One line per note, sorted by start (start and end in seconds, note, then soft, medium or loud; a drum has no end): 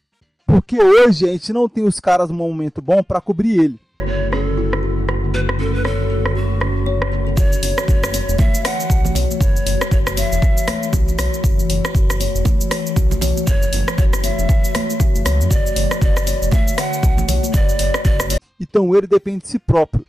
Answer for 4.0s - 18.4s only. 4.00 7.35 F#1 medium
4.00 7.33 D3 medium
4.00 7.33 A3 medium
4.00 7.33 F#4 medium
4.07 4.15 A4 medium
4.07 4.30 C#5 loud
4.07 shaker medium
4.22 shaker soft
4.32 4.40 C#4 loud
4.32 4.44 G#4 medium
4.32 cross-stick medium
4.32 shaker soft
4.44 5.04 A4 medium
4.44 shaker soft
4.57 4.72 E4 loud
4.57 shaker medium
4.73 cross-stick medium
4.73 shaker soft
4.83 4.97 F#4 medium
4.83 shaker soft
4.99 shaker soft
5.08 5.16 A4 medium
5.08 cross-stick medium
5.08 shaker medium
5.24 shaker soft
5.34 5.48 F#4 medium
5.34 5.40 B4 loud
5.49 cross-stick medium
5.49 shaker soft
5.59 5.67 C#4 medium
5.59 5.76 A4 medium
5.59 shaker medium
5.74 5.87 B4 medium
5.74 shaker soft
5.85 6.37 A4 loud
5.85 5.99 C#5 medium
5.85 cross-stick medium
5.85 shaker soft
6.00 shaker soft
6.10 6.18 A4 medium
6.10 shaker medium
6.25 cross-stick medium
6.25 shaker soft
6.35 6.50 F#4 medium
6.35 7.12 F#4 medium
6.35 shaker soft
6.51 shaker soft
6.61 6.69 C#4 medium
6.61 cross-stick medium
6.61 shaker medium
6.77 shaker soft
6.86 7.01 C#5 loud
6.86 shaker soft
7.02 cross-stick medium
7.02 shaker soft
7.12 7.20 A4 medium
7.12 shaker medium
7.27 7.37 A4 medium
7.27 shaker soft
7.37 7.55 F#1 loud
7.37 15.47 E3 medium
7.37 18.38 A3 medium
7.37 7.51 F#4 loud
7.37 15.47 F#4 medium
7.37 7.85 C#5 medium
7.37 kick loud
7.37 shaker medium
7.53 shaker medium
7.63 7.72 F#1 loud
7.63 7.77 C#5 medium
7.63 open hi-hat medium
7.63 shaker medium
7.78 cross-stick medium
7.78 shaker medium
7.88 8.20 F#1 medium
7.88 8.02 F#4 loud
7.88 8.40 C#5 medium
7.88 kick loud
7.88 shaker medium
8.04 cross-stick loud
8.04 shaker medium
8.13 8.27 C#5 loud
8.13 open hi-hat medium
8.13 shaker medium
8.29 8.35 E1 medium
8.29 shaker medium
8.38 8.53 B4 medium
8.38 8.66 E5 loud
8.38 kick loud
8.38 high conga loud
8.38 low conga loud
8.38 shaker medium
8.55 shaker medium
8.64 8.79 C#5 medium
8.64 9.15 F#5 loud
8.64 cross-stick loud
8.64 open hi-hat medium
8.64 shaker medium
8.80 shaker medium
8.90 9.07 B1 loud
8.90 9.04 F#4 loud
8.90 kick loud
8.90 shaker medium
9.05 high conga medium
9.05 low conga loud
9.05 shaker medium
9.15 9.25 B1 medium
9.15 9.29 C#5 loud
9.15 open hi-hat medium
9.15 low conga loud
9.15 shaker medium
9.31 high conga medium
9.31 shaker medium
9.41 9.58 F#1 loud
9.41 9.55 B4 loud
9.41 9.88 C#5 loud
9.41 kick loud
9.41 shaker medium
9.56 shaker medium
9.66 9.76 F#1 medium
9.66 9.80 C#5 medium
9.66 open hi-hat medium
9.66 shaker medium
9.81 cross-stick loud
9.81 shaker medium
9.91 10.23 F#1 medium
9.91 10.06 F#4 loud
9.91 9.98 C#5 loud
9.91 kick loud
9.91 shaker medium
10.07 cross-stick loud
10.07 shaker loud
10.17 10.30 C#5 loud
10.17 10.89 E5 loud
10.17 open hi-hat medium
10.17 shaker medium
10.32 10.38 E1 medium
10.32 shaker medium
10.42 10.56 B4 loud
10.42 kick loud
10.42 shaker medium
10.58 shaker loud
10.68 10.82 C#5 medium
10.68 cross-stick loud
10.68 open hi-hat medium
10.68 high conga loud
10.68 shaker medium
10.83 shaker medium
10.93 11.11 B1 loud
10.93 11.07 F#4 loud
10.93 kick loud
10.93 low conga loud
10.93 shaker loud
11.08 high conga medium
11.08 shaker medium
11.18 11.28 B1 medium
11.18 11.32 C#5 loud
11.18 cross-stick medium
11.18 open hi-hat medium
11.18 shaker medium
11.34 shaker medium
11.44 11.62 F#1 loud
11.44 11.57 F#4 loud
11.44 kick loud
11.44 shaker loud
11.59 shaker medium
11.69 11.79 F#1 loud
11.69 11.84 C#5 medium
11.69 open hi-hat medium
11.69 shaker medium
11.85 cross-stick loud
11.85 shaker medium
11.94 12.26 F#1 medium
11.94 12.09 F#4 loud
11.94 kick loud
11.94 shaker medium
12.10 cross-stick medium
12.10 shaker loud
12.20 12.34 C#5 loud
12.20 open hi-hat medium
12.20 shaker loud
12.35 12.42 E1 medium
12.35 shaker medium
12.45 12.60 B4 medium
12.45 kick loud
12.45 high conga loud
12.45 low conga loud
12.45 shaker medium
12.61 shaker loud
12.71 12.85 C#5 medium
12.71 cross-stick medium
12.71 open hi-hat medium
12.71 shaker medium
12.87 shaker medium
12.96 13.14 B1 loud
12.96 13.11 F#4 loud
12.96 kick loud
12.96 shaker loud
13.11 high conga medium
13.11 low conga loud
13.11 shaker medium
13.21 13.31 B1 medium
13.21 13.35 C#5 loud
13.21 open hi-hat medium
13.21 low conga loud
13.21 shaker loud
13.37 high conga medium
13.37 shaker medium
13.47 13.65 F#1 loud
13.47 13.62 B4 loud
13.47 13.95 C#5 loud
13.47 kick loud
13.47 shaker loud
13.62 shaker medium
13.72 13.82 F#1 loud
13.72 13.87 C#5 medium
13.72 open hi-hat medium
13.72 shaker medium
13.88 cross-stick medium
13.88 shaker medium
13.97 14.30 F#1 loud
13.97 14.12 F#4 loud
13.97 14.03 C#5 loud
13.97 kick loud
13.97 shaker medium
14.13 cross-stick medium
14.13 shaker loud
14.23 14.37 C#5 loud
14.23 15.21 E5 loud
14.23 open hi-hat medium
14.23 shaker medium
14.38 14.45 E1 medium
14.38 shaker medium
14.49 14.63 B4 loud
14.49 kick loud
14.49 shaker medium
14.64 shaker loud
14.74 14.89 C#5 medium
14.74 cross-stick medium
14.74 open hi-hat medium
14.74 high conga loud
14.74 shaker medium
14.90 shaker medium
15.00 15.14 F#4 loud
15.00 kick loud
15.00 low conga loud
15.00 shaker loud
15.15 15.21 F#1 medium
15.15 high conga medium
15.15 shaker medium
15.25 15.42 C#2 loud
15.25 15.39 C#5 loud
15.25 cross-stick medium
15.25 open hi-hat medium
15.25 shaker medium
15.40 15.47 F#2 medium
15.40 shaker medium
15.51 15.68 F#1 loud
15.51 18.38 D3 medium
15.51 15.64 F#4 loud
15.51 18.38 F#4 medium
15.51 15.98 D5 medium
15.51 kick loud
15.51 shaker medium
15.66 shaker medium
15.76 15.86 F#1 loud
15.76 15.90 C#5 medium
15.76 open hi-hat medium
15.76 shaker medium
15.91 cross-stick medium
15.91 shaker medium
16.01 16.33 F#1 medium
16.01 16.16 F#4 loud
16.01 16.53 D5 medium
16.01 kick loud
16.01 shaker medium
16.17 cross-stick medium
16.17 shaker medium
16.27 16.40 C#5 loud
16.27 open hi-hat medium
16.27 shaker medium
16.42 16.49 E1 medium
16.42 shaker medium
16.51 16.67 B4 medium
16.51 16.80 E5 loud
16.51 kick loud
16.51 high conga loud
16.51 low conga loud
16.51 shaker medium
16.68 shaker medium
16.77 16.92 C#5 medium
16.77 17.29 F#5 loud
16.77 cross-stick medium
16.77 open hi-hat medium
16.77 shaker medium
16.93 shaker medium
17.03 17.21 B1 loud
17.03 17.17 F#4 loud
17.03 kick loud
17.03 shaker loud
17.17 high conga medium
17.17 low conga loud
17.17 shaker medium
17.28 17.38 B1 medium
17.28 17.42 C#5 loud
17.28 open hi-hat medium
17.28 low conga loud
17.28 shaker medium
17.43 high conga medium
17.43 shaker medium
17.54 17.72 F#1 loud
17.54 17.68 B4 loud
17.54 18.01 D5 loud
17.54 kick loud
17.54 shaker medium
17.69 shaker soft
17.79 17.89 F#1 loud
17.79 17.94 C#5 medium
17.79 open hi-hat medium
17.79 shaker medium
17.94 cross-stick medium
17.94 shaker medium
18.05 18.36 F#1 medium
18.05 18.19 F#4 loud
18.05 18.28 D5 loud
18.05 kick loud
18.05 shaker medium
18.20 cross-stick medium
18.20 shaker medium
18.30 18.38 C#5 loud
18.30 18.38 D5 loud
18.30 open hi-hat medium
18.30 shaker medium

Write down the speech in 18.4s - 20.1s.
Então ele depende de si próprio.